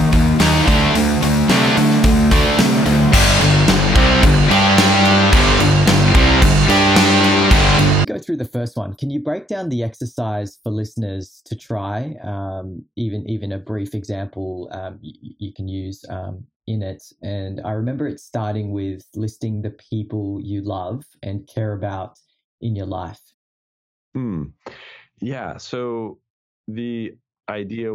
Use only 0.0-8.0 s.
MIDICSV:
0, 0, Header, 1, 4, 480
1, 0, Start_track
1, 0, Key_signature, -2, "minor"
1, 0, Tempo, 546448
1, 837, Time_signature, 4, 2, 24, 8
1, 7068, End_track
2, 0, Start_track
2, 0, Title_t, "Distorted electric guitar"
2, 0, Program_c, 0, 30
2, 0, Note_on_c, 0, 51, 56
2, 0, Note_on_c, 0, 58, 70
2, 89, Note_off_c, 0, 51, 0
2, 92, Note_off_c, 0, 58, 0
2, 113, Note_on_c, 0, 51, 63
2, 117, Note_on_c, 0, 58, 71
2, 331, Note_off_c, 0, 51, 0
2, 333, Note_off_c, 0, 58, 0
2, 350, Note_on_c, 0, 51, 83
2, 357, Note_on_c, 0, 58, 84
2, 362, Note_on_c, 0, 63, 85
2, 579, Note_off_c, 0, 51, 0
2, 582, Note_off_c, 0, 58, 0
2, 585, Note_off_c, 0, 63, 0
2, 594, Note_on_c, 0, 50, 88
2, 600, Note_on_c, 0, 57, 81
2, 603, Note_on_c, 0, 62, 97
2, 821, Note_off_c, 0, 50, 0
2, 824, Note_off_c, 0, 57, 0
2, 826, Note_off_c, 0, 62, 0
2, 841, Note_on_c, 0, 50, 73
2, 846, Note_on_c, 0, 57, 71
2, 1056, Note_off_c, 0, 50, 0
2, 1058, Note_off_c, 0, 57, 0
2, 1077, Note_on_c, 0, 50, 71
2, 1081, Note_on_c, 0, 57, 75
2, 1294, Note_off_c, 0, 50, 0
2, 1296, Note_off_c, 0, 57, 0
2, 1317, Note_on_c, 0, 50, 84
2, 1320, Note_on_c, 0, 57, 84
2, 1323, Note_on_c, 0, 62, 96
2, 1543, Note_off_c, 0, 50, 0
2, 1545, Note_off_c, 0, 57, 0
2, 1547, Note_off_c, 0, 62, 0
2, 1558, Note_on_c, 0, 50, 54
2, 1561, Note_on_c, 0, 57, 62
2, 1775, Note_off_c, 0, 50, 0
2, 1776, Note_off_c, 0, 57, 0
2, 1794, Note_on_c, 0, 50, 64
2, 1797, Note_on_c, 0, 57, 66
2, 2013, Note_off_c, 0, 50, 0
2, 2014, Note_off_c, 0, 57, 0
2, 2038, Note_on_c, 0, 50, 82
2, 2038, Note_on_c, 0, 57, 78
2, 2043, Note_on_c, 0, 62, 87
2, 2264, Note_off_c, 0, 50, 0
2, 2264, Note_off_c, 0, 57, 0
2, 2267, Note_off_c, 0, 62, 0
2, 2274, Note_on_c, 0, 50, 72
2, 2275, Note_on_c, 0, 57, 70
2, 2493, Note_off_c, 0, 50, 0
2, 2493, Note_off_c, 0, 57, 0
2, 2511, Note_on_c, 0, 50, 58
2, 2514, Note_on_c, 0, 57, 67
2, 2731, Note_off_c, 0, 50, 0
2, 2733, Note_off_c, 0, 57, 0
2, 2746, Note_on_c, 0, 43, 84
2, 2750, Note_on_c, 0, 50, 100
2, 2756, Note_on_c, 0, 55, 99
2, 2986, Note_off_c, 0, 43, 0
2, 2988, Note_off_c, 0, 50, 0
2, 2991, Note_off_c, 0, 55, 0
2, 2999, Note_on_c, 0, 43, 60
2, 3000, Note_on_c, 0, 50, 71
2, 3191, Note_off_c, 0, 43, 0
2, 3192, Note_off_c, 0, 50, 0
2, 3238, Note_on_c, 0, 43, 64
2, 3244, Note_on_c, 0, 50, 78
2, 3431, Note_off_c, 0, 43, 0
2, 3434, Note_off_c, 0, 50, 0
2, 3476, Note_on_c, 0, 48, 80
2, 3477, Note_on_c, 0, 55, 78
2, 3484, Note_on_c, 0, 60, 94
2, 3711, Note_off_c, 0, 48, 0
2, 3711, Note_off_c, 0, 55, 0
2, 3715, Note_off_c, 0, 60, 0
2, 3721, Note_on_c, 0, 43, 56
2, 3725, Note_on_c, 0, 50, 59
2, 3912, Note_off_c, 0, 43, 0
2, 3914, Note_off_c, 0, 50, 0
2, 3957, Note_on_c, 0, 55, 87
2, 3964, Note_on_c, 0, 62, 84
2, 3967, Note_on_c, 0, 67, 95
2, 4666, Note_on_c, 0, 43, 88
2, 4667, Note_off_c, 0, 55, 0
2, 4674, Note_off_c, 0, 62, 0
2, 4675, Note_on_c, 0, 50, 96
2, 4676, Note_off_c, 0, 67, 0
2, 4677, Note_on_c, 0, 55, 107
2, 4905, Note_off_c, 0, 43, 0
2, 4907, Note_off_c, 0, 50, 0
2, 4911, Note_off_c, 0, 55, 0
2, 4915, Note_on_c, 0, 43, 55
2, 4918, Note_on_c, 0, 50, 70
2, 5109, Note_off_c, 0, 43, 0
2, 5110, Note_off_c, 0, 50, 0
2, 5164, Note_on_c, 0, 43, 66
2, 5167, Note_on_c, 0, 50, 69
2, 5353, Note_off_c, 0, 43, 0
2, 5355, Note_off_c, 0, 50, 0
2, 5397, Note_on_c, 0, 48, 84
2, 5400, Note_on_c, 0, 55, 95
2, 5403, Note_on_c, 0, 60, 94
2, 5630, Note_off_c, 0, 48, 0
2, 5632, Note_off_c, 0, 55, 0
2, 5633, Note_off_c, 0, 60, 0
2, 5635, Note_on_c, 0, 43, 51
2, 5640, Note_on_c, 0, 50, 70
2, 5829, Note_off_c, 0, 43, 0
2, 5831, Note_off_c, 0, 50, 0
2, 5875, Note_on_c, 0, 55, 94
2, 5879, Note_on_c, 0, 62, 88
2, 5884, Note_on_c, 0, 67, 98
2, 6586, Note_off_c, 0, 55, 0
2, 6588, Note_on_c, 0, 43, 92
2, 6591, Note_off_c, 0, 62, 0
2, 6593, Note_on_c, 0, 50, 103
2, 6594, Note_off_c, 0, 67, 0
2, 6596, Note_on_c, 0, 55, 107
2, 6826, Note_off_c, 0, 43, 0
2, 6828, Note_off_c, 0, 50, 0
2, 6830, Note_off_c, 0, 55, 0
2, 6836, Note_on_c, 0, 43, 65
2, 6840, Note_on_c, 0, 50, 79
2, 7029, Note_off_c, 0, 43, 0
2, 7031, Note_off_c, 0, 50, 0
2, 7068, End_track
3, 0, Start_track
3, 0, Title_t, "Picked electric bass"
3, 0, Program_c, 1, 34
3, 108, Note_on_c, 1, 39, 76
3, 284, Note_off_c, 1, 39, 0
3, 349, Note_on_c, 1, 39, 76
3, 525, Note_off_c, 1, 39, 0
3, 592, Note_on_c, 1, 38, 92
3, 767, Note_off_c, 1, 38, 0
3, 832, Note_on_c, 1, 38, 80
3, 1008, Note_off_c, 1, 38, 0
3, 1077, Note_on_c, 1, 38, 76
3, 1251, Note_off_c, 1, 38, 0
3, 1309, Note_on_c, 1, 48, 80
3, 1486, Note_off_c, 1, 48, 0
3, 1558, Note_on_c, 1, 50, 82
3, 1731, Note_off_c, 1, 50, 0
3, 1786, Note_on_c, 1, 38, 80
3, 2138, Note_off_c, 1, 38, 0
3, 2274, Note_on_c, 1, 48, 79
3, 2449, Note_off_c, 1, 48, 0
3, 2512, Note_on_c, 1, 38, 89
3, 2688, Note_off_c, 1, 38, 0
3, 2752, Note_on_c, 1, 31, 94
3, 2979, Note_off_c, 1, 31, 0
3, 2988, Note_on_c, 1, 31, 71
3, 3216, Note_off_c, 1, 31, 0
3, 3233, Note_on_c, 1, 31, 85
3, 3459, Note_off_c, 1, 31, 0
3, 3472, Note_on_c, 1, 36, 95
3, 3699, Note_off_c, 1, 36, 0
3, 3715, Note_on_c, 1, 31, 86
3, 3940, Note_off_c, 1, 31, 0
3, 3953, Note_on_c, 1, 43, 82
3, 4641, Note_off_c, 1, 43, 0
3, 4677, Note_on_c, 1, 31, 93
3, 4901, Note_off_c, 1, 31, 0
3, 4914, Note_on_c, 1, 31, 74
3, 5139, Note_off_c, 1, 31, 0
3, 5150, Note_on_c, 1, 31, 74
3, 5377, Note_off_c, 1, 31, 0
3, 5398, Note_on_c, 1, 36, 100
3, 5621, Note_off_c, 1, 36, 0
3, 5638, Note_on_c, 1, 31, 78
3, 5861, Note_off_c, 1, 31, 0
3, 5876, Note_on_c, 1, 43, 93
3, 6562, Note_off_c, 1, 43, 0
3, 6595, Note_on_c, 1, 31, 86
3, 6819, Note_off_c, 1, 31, 0
3, 6832, Note_on_c, 1, 31, 75
3, 7058, Note_off_c, 1, 31, 0
3, 7068, End_track
4, 0, Start_track
4, 0, Title_t, "Drums"
4, 112, Note_on_c, 9, 46, 47
4, 113, Note_on_c, 9, 36, 83
4, 200, Note_off_c, 9, 46, 0
4, 201, Note_off_c, 9, 36, 0
4, 350, Note_on_c, 9, 46, 67
4, 352, Note_on_c, 9, 38, 97
4, 438, Note_off_c, 9, 46, 0
4, 440, Note_off_c, 9, 38, 0
4, 594, Note_on_c, 9, 36, 82
4, 596, Note_on_c, 9, 46, 47
4, 682, Note_off_c, 9, 36, 0
4, 684, Note_off_c, 9, 46, 0
4, 838, Note_on_c, 9, 46, 63
4, 925, Note_off_c, 9, 46, 0
4, 1078, Note_on_c, 9, 46, 46
4, 1166, Note_off_c, 9, 46, 0
4, 1313, Note_on_c, 9, 46, 61
4, 1315, Note_on_c, 9, 38, 105
4, 1401, Note_off_c, 9, 46, 0
4, 1402, Note_off_c, 9, 38, 0
4, 1556, Note_on_c, 9, 46, 49
4, 1644, Note_off_c, 9, 46, 0
4, 1675, Note_on_c, 9, 38, 24
4, 1763, Note_off_c, 9, 38, 0
4, 1790, Note_on_c, 9, 46, 64
4, 1793, Note_on_c, 9, 36, 101
4, 1877, Note_off_c, 9, 46, 0
4, 1880, Note_off_c, 9, 36, 0
4, 2031, Note_on_c, 9, 46, 51
4, 2033, Note_on_c, 9, 36, 80
4, 2119, Note_off_c, 9, 46, 0
4, 2121, Note_off_c, 9, 36, 0
4, 2272, Note_on_c, 9, 46, 67
4, 2273, Note_on_c, 9, 38, 103
4, 2360, Note_off_c, 9, 46, 0
4, 2361, Note_off_c, 9, 38, 0
4, 2512, Note_on_c, 9, 46, 38
4, 2600, Note_off_c, 9, 46, 0
4, 2753, Note_on_c, 9, 36, 107
4, 2756, Note_on_c, 9, 49, 123
4, 2756, Note_on_c, 9, 57, 83
4, 2841, Note_off_c, 9, 36, 0
4, 2844, Note_off_c, 9, 49, 0
4, 2844, Note_off_c, 9, 57, 0
4, 2997, Note_on_c, 9, 57, 55
4, 3084, Note_off_c, 9, 57, 0
4, 3232, Note_on_c, 9, 57, 74
4, 3234, Note_on_c, 9, 38, 107
4, 3320, Note_off_c, 9, 57, 0
4, 3322, Note_off_c, 9, 38, 0
4, 3475, Note_on_c, 9, 36, 102
4, 3475, Note_on_c, 9, 57, 56
4, 3562, Note_off_c, 9, 57, 0
4, 3563, Note_off_c, 9, 36, 0
4, 3717, Note_on_c, 9, 36, 96
4, 3717, Note_on_c, 9, 57, 78
4, 3805, Note_off_c, 9, 36, 0
4, 3805, Note_off_c, 9, 57, 0
4, 3962, Note_on_c, 9, 57, 67
4, 4050, Note_off_c, 9, 57, 0
4, 4199, Note_on_c, 9, 57, 90
4, 4201, Note_on_c, 9, 38, 114
4, 4287, Note_off_c, 9, 57, 0
4, 4289, Note_off_c, 9, 38, 0
4, 4439, Note_on_c, 9, 57, 51
4, 4527, Note_off_c, 9, 57, 0
4, 4679, Note_on_c, 9, 57, 88
4, 4681, Note_on_c, 9, 36, 115
4, 4767, Note_off_c, 9, 57, 0
4, 4769, Note_off_c, 9, 36, 0
4, 4920, Note_on_c, 9, 57, 60
4, 5008, Note_off_c, 9, 57, 0
4, 5159, Note_on_c, 9, 57, 81
4, 5161, Note_on_c, 9, 38, 106
4, 5247, Note_off_c, 9, 57, 0
4, 5249, Note_off_c, 9, 38, 0
4, 5401, Note_on_c, 9, 36, 103
4, 5401, Note_on_c, 9, 57, 64
4, 5489, Note_off_c, 9, 36, 0
4, 5489, Note_off_c, 9, 57, 0
4, 5639, Note_on_c, 9, 57, 93
4, 5640, Note_on_c, 9, 36, 96
4, 5727, Note_off_c, 9, 57, 0
4, 5728, Note_off_c, 9, 36, 0
4, 5881, Note_on_c, 9, 57, 65
4, 5969, Note_off_c, 9, 57, 0
4, 6116, Note_on_c, 9, 57, 83
4, 6117, Note_on_c, 9, 38, 120
4, 6203, Note_off_c, 9, 57, 0
4, 6205, Note_off_c, 9, 38, 0
4, 6360, Note_on_c, 9, 57, 50
4, 6448, Note_off_c, 9, 57, 0
4, 6598, Note_on_c, 9, 36, 110
4, 6598, Note_on_c, 9, 57, 84
4, 6686, Note_off_c, 9, 36, 0
4, 6686, Note_off_c, 9, 57, 0
4, 6842, Note_on_c, 9, 57, 62
4, 6929, Note_off_c, 9, 57, 0
4, 7068, End_track
0, 0, End_of_file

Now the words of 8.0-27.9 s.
go through the first one. Can you break down the exercise for listeners to try? Um, even even a brief example um, you, you can use um, in it. And I remember it starting with listing the people you love and care about in your life. mm. Yeah. So the idea